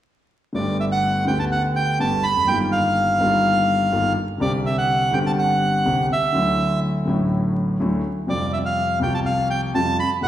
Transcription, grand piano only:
0.53 G1 G2 D3 A3 B3
0.57 G4
1.27 D2 D3 A3 B3 G4
2.00 G1 G2 D3 A3 B3 G4
2.30 E2
2.36 F2
2.43 F#2 G2
2.47 G1 D#3 G3 A#3 F4
3.19 G1 G2 D#3 G3 A#3
3.23 F4
3.92 G1 G2 D#3 G3 A#3 F4
4.38 C2 C3 D3 G3 C4
4.42 G4
5.11 G1 G2 D3 G3 C4
5.15 G4
5.85 C2 C3 D3 G3 C4 G4
6.34 D2 D3 F#3 A3 E4
7.05 A1 A2 D3 F#3 A3
7.10 E4
7.80 D2 D3 F#3 A3 E4
8.27 F2 C3 F3 G3 F4
9.00 C2 C3 F3 G3
9.04 F4
9.74 F2 C3 F3 G3 F4
10.21 A1 A2 C3 E3 A3

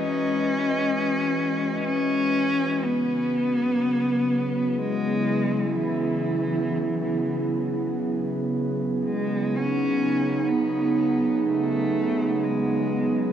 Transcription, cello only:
Already playing: C#4
1.85 C#4
2.83 B3
4.78 G#3
5.75 E3
9.06 G#3
9.55 C#4
10.49 B3
11.47 A3
12.43 G#3

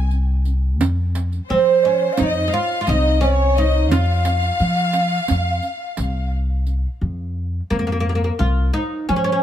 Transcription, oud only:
1.50 C4
1.85 C#4
2.18 D#4
2.48 D#4
2.54 F4
2.81 F4
2.89 D#4
3.21 C#4
3.58 D#4
3.92 F4
7.70 A#3
7.79 A#3
7.87 A#3
7.92 A#3
8.00 A#3
8.09 A#3
8.15 A#3
8.24 A#3
8.39 F4
8.73 D#4
9.09 C#4
9.16 C#4
9.24 C#4
9.32 C#4

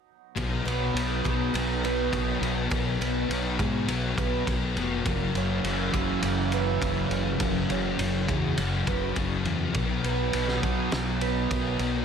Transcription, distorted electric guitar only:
0.35 B2 F#3 B3
0.66 F#3 B3
0.95 B2 F#3 B3
1.25 F#3 B3
1.54 B2 F#3 B3
1.83 F#3 B3
2.12 B2 F#3 B3
2.41 F#3 B3
2.71 B2 F#3 B3
3.00 F#3 B3
3.29 B2 F#3 B3
3.58 F#3 B3
3.86 B2 F#3 B3
4.16 F#3 B3
4.45 B2 F#3 B3
4.74 F#3 B3
5.04 F#2 C#3 F#3
5.34 C#3 F#3
5.63 F#2 C#3 F#3
5.92 C#3 F#3
6.21 F#2 C#3 F#3
6.51 C#3 F#3
6.80 F#2 C#3 F#3
7.08 C#3 F#3
7.39 F#2 C#3 F#3
7.68 C#3 F#3
7.98 F#2 C#3 F#3
8.27 C#3 F#3
8.57 F#2 C#3 F#3
8.86 C#3 F#3
9.15 F#2 C#3 F#3
9.44 C#3 F#3
9.73 B2 F#3 B3
10.03 F#3 B3
10.32 B2 F#3 B3
10.62 F#3 B3
10.92 B2 F#3 B3
11.21 F#3 B3
11.50 B2 F#3 B3
11.79 F#3 B3

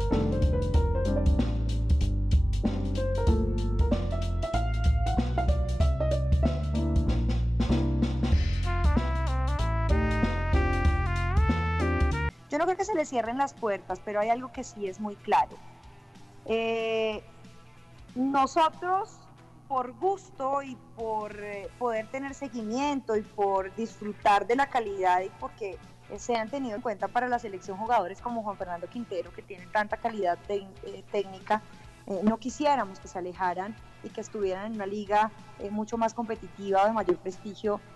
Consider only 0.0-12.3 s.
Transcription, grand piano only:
Already playing: A#4
0.11 D#3 G3 A3 D4 A4
0.32 C5
0.53 B4
0.74 A#4
0.95 C5
1.05 G3 C4 D4
1.16 D5
2.63 G3 C4 D4
2.97 C5
3.18 A#4
3.27 F3 A3 A#3 A4
3.81 A#4
3.91 D5
4.12 E5
4.43 E5
4.54 F5
5.06 F#5
5.38 F5
5.48 D5
5.80 E5
6.00 D#5
6.11 D5
6.43 E5
6.73 A#3 D4 E4
7.69 A#3 D4 E4
9.89 A3 D#4 G4 D5
10.53 C4 D4 F4 G4
11.79 C4 D4 F4 G4

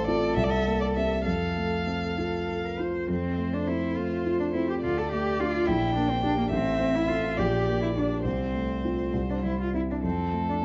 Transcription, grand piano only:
Already playing: A1 A3
0.07 C4 F4
0.36 C2
0.66 A#3
0.96 C4 G4
1.26 F2
1.57 A3
1.87 C4
2.18 F4
2.48 A4
2.79 F4
3.09 F2
3.38 A3
3.68 C4
3.97 A3
4.26 F4
4.55 C4
4.84 D2
5.12 A3
5.40 D4 F4
5.68 A#1
5.96 A#3
6.23 D4 G4
6.51 A1
6.80 C4
7.09 F4 A4
7.39 A#1
7.68 A#3
7.96 D4 G4
8.25 C2
8.54 A3
8.85 C4 F4
9.13 C2
9.44 G3
9.74 C4 E4
10.03 F2
10.33 A3

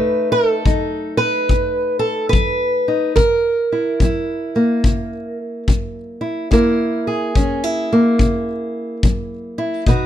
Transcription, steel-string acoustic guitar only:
Already playing: B2 A3 D#4 B4
0.32 A4
0.66 F#3 D#4
1.17 B4
1.50 F#2
1.99 A4
2.29 F#3 B4
2.88 D#4
3.16 F#2 A#4
3.72 E4
4.02 F#3 E4
4.56 A#3
4.86 C#3
5.68 F#3
6.21 E4
6.51 F#2 A#3 E4 A#4
7.07 G#4
7.36 F#3 C#4
7.64 E4
7.93 A#3
8.19 C#3
9.05 F#3
9.58 E4
9.87 B2 D#4 F#4 B4

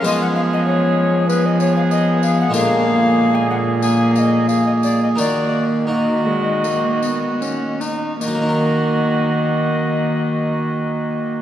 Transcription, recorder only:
0.05 D#5
0.22 F#5
0.35 F5
0.53 D#5
0.67 C#5
1.28 B4
1.46 D#5
1.61 C#5
1.76 F5
1.91 D#5
2.23 F5
2.40 F#5
2.54 F5
3.35 G#5
3.50 F#5
3.82 G#5
4.15 F5
4.19 D#5
4.48 F5
4.66 D#5
4.84 D5
5.03 D#5
5.19 D5
5.91 D#5
8.21 D#5

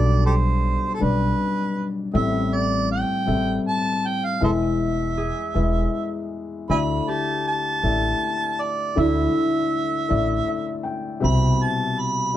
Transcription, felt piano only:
Already playing: B1 B2 G3 D4 G4 D5
0.99 G3 D4 B4 D5
2.13 A1 A2 G3 C4 A4 E5
3.26 G3 C4 A4 E5
4.41 E2 E3 G#3 E4 B4 E5
5.54 G#3 E4 B4 E5
6.69 D2 D3 A3 E4 D5 E5
7.83 A3 E4 D5 E5
8.95 D2 D3 A3 E4 D5 E5
10.09 A3 E4 D5 E5
10.48 E5
10.83 G5
11.20 C2 B2 C3 G4 C5 E5

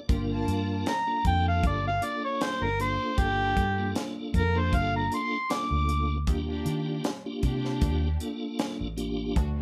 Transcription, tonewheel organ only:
0.09 A#3 D4 F4 A#4
1.07 A#3 D4 F4 A4
2.01 A#3 D4 F4 A4
2.80 A#3 D4 F4 A4
3.78 A#3 D4 F4 A4
4.55 A#3 D4 F4 A4
5.49 A#3 D4 F4 A4
6.27 A#3 D4 F4 G4
7.25 A#3 D4 F4 G4
8.20 A#3 D4 F4 A4
8.97 A#3 D4 F4 G4

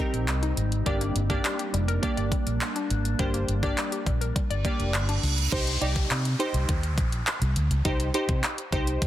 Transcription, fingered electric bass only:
0.13 A#1
0.28 C2
0.57 G#1
0.86 G1
1.15 G1
1.74 F1
2.18 G1
2.47 A#1
2.90 G#1
3.19 G1
3.49 G1
4.07 A#1
4.50 G1
4.79 F1
4.94 G1
5.23 C#2
5.81 C2
6.10 C3
6.54 C2
6.69 D#2
6.98 A#1
7.41 C2
7.56 D2
7.71 C#2
7.85 C2
8.29 C3
8.72 C2
9.02 muted fingered electric bass stroke

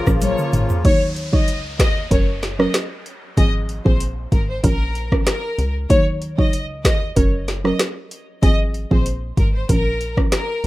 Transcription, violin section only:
0.22 C#5
0.85 C#5
1.33 D#5
1.80 D#5
2.11 C#5
2.59 D#5
3.38 D#5
3.86 C5
4.32 A#4
4.49 C5
4.63 A#4
5.27 A#4
5.90 C#5
6.38 D#5
6.85 D#5
7.16 C#5
7.65 D#5
8.43 D#5
8.91 C5
9.37 A#4
9.54 C5
9.69 A#4
10.32 A#4

